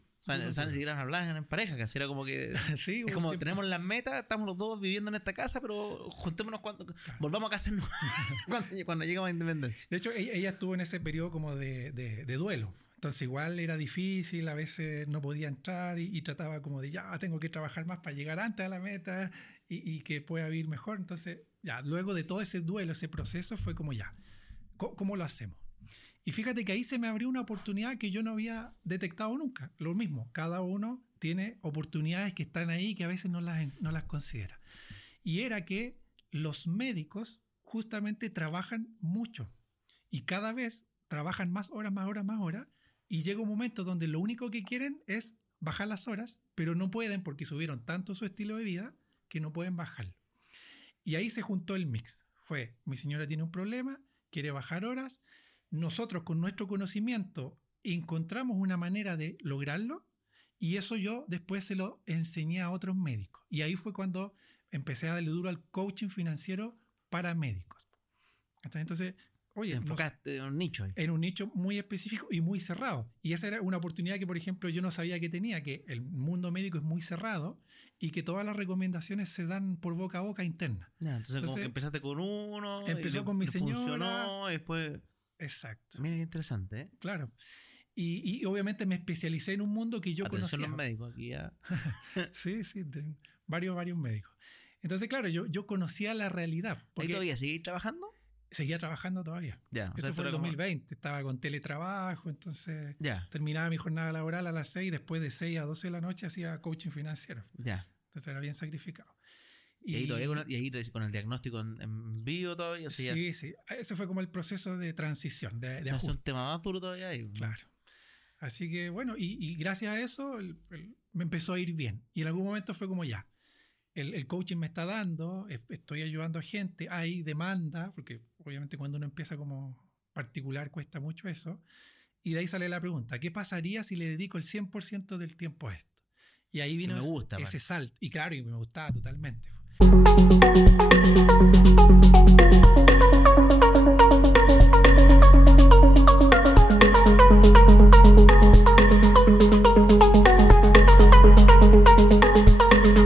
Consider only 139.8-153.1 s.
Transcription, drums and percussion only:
139.82 cabasa soft
140.06 cabasa medium
140.18 cabasa medium
140.31 cabasa soft
140.42 cross-stick medium
140.55 cabasa medium
140.67 cabasa soft
140.80 cabasa soft
140.91 cross-stick medium
141.05 cabasa medium
141.16 cabasa soft
141.29 cabasa soft
141.54 cabasa medium
141.65 cabasa soft
141.78 cabasa soft
142.03 cabasa medium
142.15 cabasa soft
142.28 cabasa soft
142.39 cross-stick medium
142.52 cabasa medium
142.64 cabasa soft
142.77 cabasa soft
142.88 cross-stick medium
143.01 cabasa medium
143.13 cabasa soft
143.26 cabasa soft
143.51 cabasa medium
143.62 cabasa soft
143.75 cabasa soft
144.00 cabasa medium
144.11 cabasa soft
144.24 cabasa soft
144.35 cross-stick medium
144.49 cabasa medium
144.60 cabasa medium
144.73 cabasa soft
144.85 cross-stick medium
144.98 cabasa medium
145.10 cabasa soft
145.23 cabasa soft
145.47 cabasa medium
145.59 cabasa soft
145.72 cabasa soft
145.96 cabasa medium
146.08 cabasa medium
146.21 cabasa soft
146.32 cross-stick medium
146.45 cabasa medium
146.57 cabasa medium
146.70 cabasa soft
146.81 cross-stick medium
146.95 cabasa medium
147.06 cabasa medium
147.19 cabasa soft
147.44 cabasa medium
147.55 cabasa medium
147.68 cabasa soft
147.93 cabasa medium
148.05 cabasa medium
148.18 cabasa soft
148.29 cross-stick medium
148.42 cabasa medium
148.54 cabasa medium
148.67 cabasa soft
148.78 cross-stick medium
148.91 cabasa medium
149.03 cabasa soft
149.16 cabasa soft
149.41 cabasa medium
149.52 cabasa medium
149.65 cabasa soft
149.90 cabasa medium
150.01 cabasa medium
150.14 cabasa soft
150.26 cross-stick medium
150.39 cabasa medium
150.51 cabasa medium
150.64 cabasa soft
150.75 cross-stick medium
150.88 cabasa medium
151.00 cabasa soft
151.13 cabasa soft
151.37 cabasa medium
151.49 cabasa medium
151.62 cabasa soft
151.86 cabasa medium
151.98 cabasa medium
152.11 cabasa soft
152.22 cross-stick medium
152.36 cabasa medium
152.47 cabasa medium
152.60 cabasa soft
152.71 cross-stick medium
152.85 cabasa medium
152.96 cabasa medium

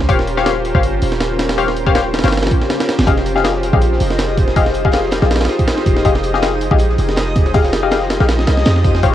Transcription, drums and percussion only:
0.00 snare medium
0.09 kick loud
0.09 open hi-hat medium
0.19 snare soft
0.27 open hi-hat medium
0.38 snare soft
0.46 snare loud
0.46 open hi-hat medium
0.65 open hi-hat medium
0.75 kick loud
0.83 open hi-hat medium
1.02 open hi-hat medium
1.12 snare medium
1.21 snare loud
1.21 open hi-hat medium
1.39 snare loud
1.39 open hi-hat medium
1.49 snare loud
1.49 open hi-hat medium
1.58 open hi-hat medium
1.68 snare soft
1.77 open hi-hat medium
1.87 kick loud
1.95 snare loud
1.95 open hi-hat medium
2.14 snare medium
2.14 open hi-hat medium
2.19 snare medium
2.19 open hi-hat medium
2.24 snare loud
2.24 open hi-hat medium
2.28 snare medium
2.28 open hi-hat medium
2.32 snare medium
2.32 open hi-hat medium
2.37 snare medium
2.37 open hi-hat medium
2.43 snare medium
2.43 open hi-hat medium
2.47 snare medium
2.47 open hi-hat medium
2.51 kick loud
2.51 open hi-hat medium
2.61 snare medium
2.70 snare loud
2.70 open hi-hat medium
2.80 snare loud
2.80 open hi-hat medium
2.89 snare loud
2.89 open hi-hat medium
2.99 snare loud
2.99 open hi-hat medium
3.06 kick loud
3.06 closed hi-hat medium
3.06 open hi-hat medium
3.17 snare soft
3.17 closed hi-hat soft
3.26 closed hi-hat medium
3.26 open hi-hat medium
3.36 snare soft
3.44 snare loud
3.44 closed hi-hat medium
3.44 open hi-hat medium
3.54 snare soft
3.63 closed hi-hat medium
3.63 open hi-hat medium
3.73 kick loud
3.81 closed hi-hat medium
3.81 open hi-hat medium
3.93 snare soft
4.00 closed hi-hat medium
4.00 open hi-hat medium
4.10 snare medium
4.18 snare loud
4.18 closed hi-hat medium
4.18 open hi-hat medium
4.28 closed hi-hat soft
4.37 kick loud
4.37 closed hi-hat medium
4.37 open hi-hat medium
4.48 snare soft
4.56 kick loud
4.56 open hi-hat medium
4.66 snare soft
4.74 closed hi-hat medium
4.74 open hi-hat medium
4.85 kick medium
4.92 snare loud
4.92 closed hi-hat medium
4.92 open hi-hat medium
5.03 snare medium
5.11 snare loud
5.11 closed hi-hat medium
5.11 open hi-hat medium
5.22 snare soft
5.31 snare medium
5.31 closed hi-hat medium
5.31 open hi-hat medium
5.36 snare medium
5.36 open hi-hat medium
5.41 snare medium
5.41 open hi-hat medium
5.45 snare medium
5.45 closed hi-hat medium
5.45 open hi-hat medium
5.49 snare soft
5.59 kick medium
5.59 open hi-hat medium
5.68 snare loud
5.68 closed hi-hat medium
5.68 open hi-hat medium
5.78 snare medium
5.86 kick loud
5.86 closed hi-hat medium
5.86 open hi-hat medium
5.97 snare medium
5.97 closed hi-hat soft
6.05 kick loud
6.05 closed hi-hat medium
6.05 open hi-hat medium
6.15 snare soft
6.15 closed hi-hat soft
6.23 closed hi-hat medium
6.23 open hi-hat medium
6.34 snare soft
6.42 snare loud
6.42 closed hi-hat medium
6.42 open hi-hat medium
6.53 snare soft
6.61 closed hi-hat medium
6.61 open hi-hat medium
6.71 kick loud
6.78 closed hi-hat medium
6.78 open hi-hat medium
6.89 snare soft
6.98 closed hi-hat medium
6.98 open hi-hat medium
7.09 snare medium
7.16 snare loud
7.16 closed hi-hat medium
7.16 open hi-hat medium
7.27 closed hi-hat soft
7.36 kick loud
7.36 closed hi-hat medium
7.36 open hi-hat medium
7.46 snare soft
7.54 kick loud
7.54 open hi-hat medium
7.65 snare soft
7.73 snare loud
7.73 closed hi-hat medium
7.73 open hi-hat medium
7.91 snare loud
7.91 closed hi-hat medium
7.91 open hi-hat medium
8.02 snare medium
8.10 snare loud
8.10 closed hi-hat medium
8.10 open hi-hat medium
8.20 snare soft
8.28 snare loud
8.28 closed hi-hat medium
8.28 open hi-hat medium
8.39 snare medium
8.47 snare loud
8.47 closed hi-hat medium
8.47 open hi-hat medium
8.57 snare medium
8.65 snare loud
8.65 closed hi-hat medium
8.65 open hi-hat medium
8.76 snare medium
8.84 kick loud
8.84 closed hi-hat medium
8.84 open hi-hat medium
8.95 snare medium
8.95 closed hi-hat soft
9.03 kick loud
9.03 closed hi-hat medium
9.03 open hi-hat medium

